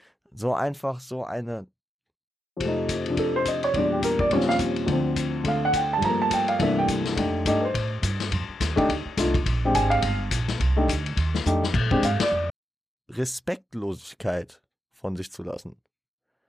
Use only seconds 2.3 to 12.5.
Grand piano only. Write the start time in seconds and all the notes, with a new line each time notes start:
2.57 F2 C3
2.64 A3 D#4
3.07 C3 F3 D4
3.19 A4
3.36 C5
3.48 D#5
3.64 C#5
3.76 E2 A#2 G3 D4 D5
3.92 G4
4.04 A#4
4.20 D5
4.32 D#2 A#2 F3 G3 C4 C#4 C#5
4.49 F5
4.86 D2 D3 F3
4.92 C4
5.44 D3 A3
5.48 F5
5.65 F#5
5.76 G5
5.93 A5
5.98 G2 F3
6.05 A3 A#3 A#5
6.22 A5
6.34 G5
6.49 F5
6.59 C2 G2 E3 A3 A#3 E5
6.63 D4
6.79 G5
7.16 A3 D4 D#4 G4
7.47 A3 D4 D#4 G4 D#5
7.61 B4
7.65 C5
8.76 A3 D4 D#4 G4
9.18 A3 D4 D#4 F4
9.65 G#3 C4 D4 G4
9.75 G#5
9.90 F5
10.77 A3 D4 D#4 G4
11.46 A3 D4 D#4 G4
11.91 G#3 C4 D4 G4
12.05 F5
12.21 D5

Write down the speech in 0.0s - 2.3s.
So einfach so eine